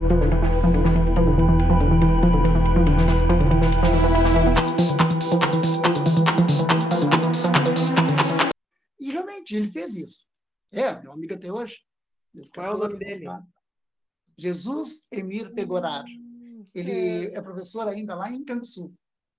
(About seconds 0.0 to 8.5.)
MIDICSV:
0, 0, Header, 1, 7, 480
1, 0, Start_track
1, 0, Tempo, 425532
1, 1316, Time_signature, 4, 2, 24, 8
1, 9606, End_track
2, 0, Start_track
2, 0, Title_t, "Ambient pad"
2, 0, Program_c, 0, 92
2, 0, Note_on_c, 0, 64, 76
2, 0, Note_on_c, 0, 71, 76
2, 0, Note_on_c, 0, 79, 82
2, 0, Note_on_c, 0, 83, 76
2, 9606, Note_off_c, 0, 64, 0
2, 9606, Note_off_c, 0, 71, 0
2, 9606, Note_off_c, 0, 79, 0
2, 9606, Note_off_c, 0, 83, 0
2, 9606, End_track
3, 0, Start_track
3, 0, Title_t, "Synth arpeggio sound"
3, 0, Program_c, 1, 84
3, 116, Note_on_c, 1, 53, 102
3, 176, Note_off_c, 1, 53, 0
3, 237, Note_on_c, 1, 50, 75
3, 326, Note_off_c, 1, 50, 0
3, 357, Note_on_c, 1, 52, 79
3, 446, Note_off_c, 1, 52, 0
3, 477, Note_on_c, 1, 52, 75
3, 566, Note_off_c, 1, 52, 0
3, 716, Note_on_c, 1, 53, 98
3, 776, Note_off_c, 1, 53, 0
3, 836, Note_on_c, 1, 50, 79
3, 926, Note_off_c, 1, 50, 0
3, 956, Note_on_c, 1, 52, 74
3, 1046, Note_off_c, 1, 52, 0
3, 1076, Note_on_c, 1, 52, 73
3, 1166, Note_off_c, 1, 52, 0
3, 1314, Note_on_c, 1, 53, 102
3, 1375, Note_off_c, 1, 53, 0
3, 1435, Note_on_c, 1, 50, 75
3, 1525, Note_off_c, 1, 50, 0
3, 1555, Note_on_c, 1, 52, 73
3, 1645, Note_off_c, 1, 52, 0
3, 1675, Note_on_c, 1, 52, 77
3, 1765, Note_off_c, 1, 52, 0
3, 1915, Note_on_c, 1, 53, 99
3, 1975, Note_off_c, 1, 53, 0
3, 2035, Note_on_c, 1, 50, 79
3, 2126, Note_off_c, 1, 50, 0
3, 2156, Note_on_c, 1, 52, 76
3, 2245, Note_off_c, 1, 52, 0
3, 2276, Note_on_c, 1, 52, 78
3, 2366, Note_off_c, 1, 52, 0
3, 2516, Note_on_c, 1, 53, 99
3, 2576, Note_off_c, 1, 53, 0
3, 2635, Note_on_c, 1, 50, 78
3, 2725, Note_off_c, 1, 50, 0
3, 2755, Note_on_c, 1, 52, 81
3, 2846, Note_off_c, 1, 52, 0
3, 2876, Note_on_c, 1, 52, 75
3, 2966, Note_off_c, 1, 52, 0
3, 3115, Note_on_c, 1, 53, 99
3, 3176, Note_off_c, 1, 53, 0
3, 3235, Note_on_c, 1, 50, 82
3, 3325, Note_off_c, 1, 50, 0
3, 3356, Note_on_c, 1, 52, 75
3, 3446, Note_off_c, 1, 52, 0
3, 3475, Note_on_c, 1, 52, 76
3, 3566, Note_off_c, 1, 52, 0
3, 3715, Note_on_c, 1, 53, 102
3, 3776, Note_off_c, 1, 53, 0
3, 3837, Note_on_c, 1, 50, 74
3, 3926, Note_off_c, 1, 50, 0
3, 3956, Note_on_c, 1, 52, 76
3, 4046, Note_off_c, 1, 52, 0
3, 4076, Note_on_c, 1, 52, 75
3, 4166, Note_off_c, 1, 52, 0
3, 4316, Note_on_c, 1, 53, 103
3, 4376, Note_off_c, 1, 53, 0
3, 4436, Note_on_c, 1, 52, 79
3, 4472, Note_off_c, 1, 52, 0
3, 4556, Note_on_c, 1, 52, 102
3, 4592, Note_off_c, 1, 52, 0
3, 4676, Note_on_c, 1, 64, 80
3, 4736, Note_off_c, 1, 64, 0
3, 4797, Note_on_c, 1, 52, 100
3, 4832, Note_off_c, 1, 52, 0
3, 4916, Note_on_c, 1, 52, 72
3, 4976, Note_off_c, 1, 52, 0
3, 5036, Note_on_c, 1, 59, 75
3, 5126, Note_off_c, 1, 59, 0
3, 5155, Note_on_c, 1, 52, 86
3, 5246, Note_off_c, 1, 52, 0
3, 5395, Note_on_c, 1, 53, 99
3, 5456, Note_off_c, 1, 53, 0
3, 5516, Note_on_c, 1, 50, 76
3, 5606, Note_off_c, 1, 50, 0
3, 5636, Note_on_c, 1, 52, 85
3, 5726, Note_off_c, 1, 52, 0
3, 5757, Note_on_c, 1, 52, 76
3, 5846, Note_off_c, 1, 52, 0
3, 5997, Note_on_c, 1, 53, 98
3, 6056, Note_off_c, 1, 53, 0
3, 6117, Note_on_c, 1, 50, 81
3, 6206, Note_off_c, 1, 50, 0
3, 6236, Note_on_c, 1, 52, 74
3, 6325, Note_off_c, 1, 52, 0
3, 6355, Note_on_c, 1, 52, 79
3, 6446, Note_off_c, 1, 52, 0
3, 6594, Note_on_c, 1, 53, 101
3, 6655, Note_off_c, 1, 53, 0
3, 6716, Note_on_c, 1, 50, 79
3, 6805, Note_off_c, 1, 50, 0
3, 6835, Note_on_c, 1, 52, 75
3, 6926, Note_off_c, 1, 52, 0
3, 6956, Note_on_c, 1, 52, 76
3, 7045, Note_off_c, 1, 52, 0
3, 7196, Note_on_c, 1, 53, 102
3, 7256, Note_off_c, 1, 53, 0
3, 7315, Note_on_c, 1, 50, 75
3, 7405, Note_off_c, 1, 50, 0
3, 7435, Note_on_c, 1, 52, 78
3, 7525, Note_off_c, 1, 52, 0
3, 7555, Note_on_c, 1, 52, 83
3, 7645, Note_off_c, 1, 52, 0
3, 7795, Note_on_c, 1, 53, 103
3, 7856, Note_off_c, 1, 53, 0
3, 7916, Note_on_c, 1, 50, 77
3, 8006, Note_off_c, 1, 50, 0
3, 8035, Note_on_c, 1, 52, 82
3, 8126, Note_off_c, 1, 52, 0
3, 8157, Note_on_c, 1, 52, 75
3, 8246, Note_off_c, 1, 52, 0
3, 8395, Note_on_c, 1, 53, 102
3, 8455, Note_off_c, 1, 53, 0
3, 8515, Note_on_c, 1, 50, 85
3, 8605, Note_off_c, 1, 50, 0
3, 8636, Note_on_c, 1, 52, 80
3, 8726, Note_off_c, 1, 52, 0
3, 8755, Note_on_c, 1, 52, 74
3, 8845, Note_off_c, 1, 52, 0
3, 8994, Note_on_c, 1, 52, 98
3, 9055, Note_off_c, 1, 52, 0
3, 9115, Note_on_c, 1, 50, 73
3, 9205, Note_off_c, 1, 50, 0
3, 9234, Note_on_c, 1, 52, 71
3, 9325, Note_off_c, 1, 52, 0
3, 9355, Note_on_c, 1, 52, 73
3, 9445, Note_off_c, 1, 52, 0
3, 9606, End_track
4, 0, Start_track
4, 0, Title_t, "Detuned saw bass"
4, 0, Program_c, 2, 39
4, 0, Note_on_c, 2, 28, 90
4, 5133, Note_off_c, 2, 28, 0
4, 9606, End_track
5, 0, Start_track
5, 0, Title_t, "Riser"
5, 0, Program_c, 3, 103
5, 5156, Note_on_c, 3, 60, 80
5, 9606, Note_off_c, 3, 60, 0
5, 9606, End_track
6, 0, Start_track
6, 0, Title_t, "Swell"
6, 0, Program_c, 4, 103
6, 4196, Note_on_c, 4, 60, 75
6, 5156, Note_off_c, 4, 60, 0
6, 9606, End_track
7, 0, Start_track
7, 0, Title_t, "Drums"
7, 106, Note_on_c, 9, 51, 63
7, 219, Note_off_c, 9, 51, 0
7, 234, Note_on_c, 9, 38, 38
7, 347, Note_off_c, 9, 38, 0
7, 354, Note_on_c, 9, 51, 90
7, 467, Note_off_c, 9, 51, 0
7, 482, Note_on_c, 9, 38, 49
7, 590, Note_on_c, 9, 46, 74
7, 595, Note_off_c, 9, 38, 0
7, 703, Note_off_c, 9, 46, 0
7, 836, Note_on_c, 9, 51, 77
7, 949, Note_off_c, 9, 51, 0
7, 952, Note_on_c, 9, 38, 55
7, 1065, Note_off_c, 9, 38, 0
7, 1077, Note_on_c, 9, 51, 64
7, 1190, Note_off_c, 9, 51, 0
7, 1202, Note_on_c, 9, 51, 43
7, 1307, Note_off_c, 9, 51, 0
7, 1307, Note_on_c, 9, 51, 81
7, 1420, Note_off_c, 9, 51, 0
7, 1566, Note_on_c, 9, 51, 63
7, 1678, Note_off_c, 9, 51, 0
7, 1797, Note_on_c, 9, 51, 82
7, 1910, Note_off_c, 9, 51, 0
7, 2032, Note_on_c, 9, 51, 67
7, 2144, Note_off_c, 9, 51, 0
7, 2271, Note_on_c, 9, 51, 86
7, 2384, Note_off_c, 9, 51, 0
7, 2510, Note_on_c, 9, 51, 62
7, 2623, Note_off_c, 9, 51, 0
7, 2629, Note_on_c, 9, 51, 43
7, 2742, Note_off_c, 9, 51, 0
7, 2761, Note_on_c, 9, 51, 80
7, 2873, Note_off_c, 9, 51, 0
7, 2993, Note_on_c, 9, 51, 63
7, 3106, Note_off_c, 9, 51, 0
7, 3231, Note_on_c, 9, 51, 90
7, 3344, Note_off_c, 9, 51, 0
7, 3355, Note_on_c, 9, 38, 34
7, 3468, Note_off_c, 9, 38, 0
7, 3469, Note_on_c, 9, 38, 43
7, 3472, Note_on_c, 9, 51, 72
7, 3582, Note_off_c, 9, 38, 0
7, 3585, Note_off_c, 9, 51, 0
7, 3717, Note_on_c, 9, 51, 86
7, 3830, Note_off_c, 9, 51, 0
7, 3837, Note_on_c, 9, 51, 44
7, 3950, Note_off_c, 9, 51, 0
7, 3958, Note_on_c, 9, 51, 61
7, 4071, Note_off_c, 9, 51, 0
7, 4078, Note_on_c, 9, 38, 35
7, 4190, Note_off_c, 9, 38, 0
7, 4197, Note_on_c, 9, 51, 82
7, 4310, Note_off_c, 9, 51, 0
7, 4321, Note_on_c, 9, 38, 53
7, 4434, Note_off_c, 9, 38, 0
7, 4441, Note_on_c, 9, 46, 75
7, 4554, Note_off_c, 9, 46, 0
7, 4680, Note_on_c, 9, 51, 93
7, 4792, Note_off_c, 9, 51, 0
7, 4795, Note_on_c, 9, 38, 50
7, 4908, Note_off_c, 9, 38, 0
7, 4915, Note_on_c, 9, 51, 67
7, 5027, Note_off_c, 9, 51, 0
7, 5032, Note_on_c, 9, 51, 46
7, 5145, Note_off_c, 9, 51, 0
7, 5155, Note_on_c, 9, 39, 48
7, 5155, Note_on_c, 9, 42, 78
7, 5268, Note_off_c, 9, 39, 0
7, 5268, Note_off_c, 9, 42, 0
7, 5276, Note_on_c, 9, 42, 55
7, 5389, Note_off_c, 9, 42, 0
7, 5395, Note_on_c, 9, 46, 103
7, 5508, Note_off_c, 9, 46, 0
7, 5516, Note_on_c, 9, 42, 54
7, 5629, Note_off_c, 9, 42, 0
7, 5636, Note_on_c, 9, 39, 49
7, 5636, Note_on_c, 9, 42, 81
7, 5749, Note_off_c, 9, 39, 0
7, 5749, Note_off_c, 9, 42, 0
7, 5756, Note_on_c, 9, 42, 55
7, 5869, Note_off_c, 9, 42, 0
7, 5875, Note_on_c, 9, 46, 106
7, 5988, Note_off_c, 9, 46, 0
7, 5996, Note_on_c, 9, 42, 56
7, 6108, Note_off_c, 9, 42, 0
7, 6115, Note_on_c, 9, 39, 53
7, 6115, Note_on_c, 9, 42, 83
7, 6228, Note_off_c, 9, 39, 0
7, 6228, Note_off_c, 9, 42, 0
7, 6235, Note_on_c, 9, 42, 56
7, 6348, Note_off_c, 9, 42, 0
7, 6355, Note_on_c, 9, 46, 102
7, 6467, Note_off_c, 9, 46, 0
7, 6475, Note_on_c, 9, 42, 55
7, 6588, Note_off_c, 9, 42, 0
7, 6594, Note_on_c, 9, 39, 55
7, 6594, Note_on_c, 9, 42, 52
7, 6707, Note_off_c, 9, 39, 0
7, 6707, Note_off_c, 9, 42, 0
7, 6715, Note_on_c, 9, 42, 81
7, 6828, Note_off_c, 9, 42, 0
7, 6834, Note_on_c, 9, 46, 110
7, 6947, Note_off_c, 9, 46, 0
7, 6955, Note_on_c, 9, 42, 54
7, 7068, Note_off_c, 9, 42, 0
7, 7075, Note_on_c, 9, 39, 57
7, 7075, Note_on_c, 9, 42, 81
7, 7187, Note_off_c, 9, 39, 0
7, 7187, Note_off_c, 9, 42, 0
7, 7196, Note_on_c, 9, 42, 55
7, 7309, Note_off_c, 9, 42, 0
7, 7315, Note_on_c, 9, 46, 106
7, 7428, Note_off_c, 9, 46, 0
7, 7436, Note_on_c, 9, 42, 56
7, 7549, Note_off_c, 9, 42, 0
7, 7556, Note_on_c, 9, 39, 62
7, 7556, Note_on_c, 9, 42, 79
7, 7669, Note_off_c, 9, 39, 0
7, 7669, Note_off_c, 9, 42, 0
7, 7676, Note_on_c, 9, 42, 55
7, 7788, Note_off_c, 9, 42, 0
7, 7794, Note_on_c, 9, 46, 111
7, 7907, Note_off_c, 9, 46, 0
7, 7916, Note_on_c, 9, 42, 56
7, 8029, Note_off_c, 9, 42, 0
7, 8035, Note_on_c, 9, 39, 66
7, 8035, Note_on_c, 9, 42, 84
7, 8148, Note_off_c, 9, 39, 0
7, 8148, Note_off_c, 9, 42, 0
7, 8156, Note_on_c, 9, 42, 57
7, 8269, Note_off_c, 9, 42, 0
7, 8275, Note_on_c, 9, 46, 105
7, 8388, Note_off_c, 9, 46, 0
7, 8396, Note_on_c, 9, 42, 56
7, 8509, Note_off_c, 9, 42, 0
7, 8515, Note_on_c, 9, 39, 69
7, 8515, Note_on_c, 9, 42, 56
7, 8628, Note_off_c, 9, 39, 0
7, 8628, Note_off_c, 9, 42, 0
7, 8635, Note_on_c, 9, 42, 82
7, 8748, Note_off_c, 9, 42, 0
7, 8755, Note_on_c, 9, 46, 116
7, 8867, Note_off_c, 9, 46, 0
7, 8876, Note_on_c, 9, 42, 54
7, 8988, Note_off_c, 9, 42, 0
7, 8994, Note_on_c, 9, 39, 75
7, 8994, Note_on_c, 9, 42, 79
7, 9107, Note_off_c, 9, 39, 0
7, 9107, Note_off_c, 9, 42, 0
7, 9116, Note_on_c, 9, 42, 57
7, 9229, Note_off_c, 9, 42, 0
7, 9235, Note_on_c, 9, 39, 76
7, 9235, Note_on_c, 9, 46, 110
7, 9348, Note_off_c, 9, 39, 0
7, 9348, Note_off_c, 9, 46, 0
7, 9356, Note_on_c, 9, 42, 55
7, 9468, Note_off_c, 9, 42, 0
7, 9475, Note_on_c, 9, 39, 80
7, 9475, Note_on_c, 9, 42, 81
7, 9588, Note_off_c, 9, 39, 0
7, 9588, Note_off_c, 9, 42, 0
7, 9606, End_track
0, 0, End_of_file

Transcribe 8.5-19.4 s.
E realmente, ele fez isso. É, meu amigo até hoje. Qual é o nome dele? Jesus Emir Pegoraro. Hum, ele é professor ainda lá em Canguçu.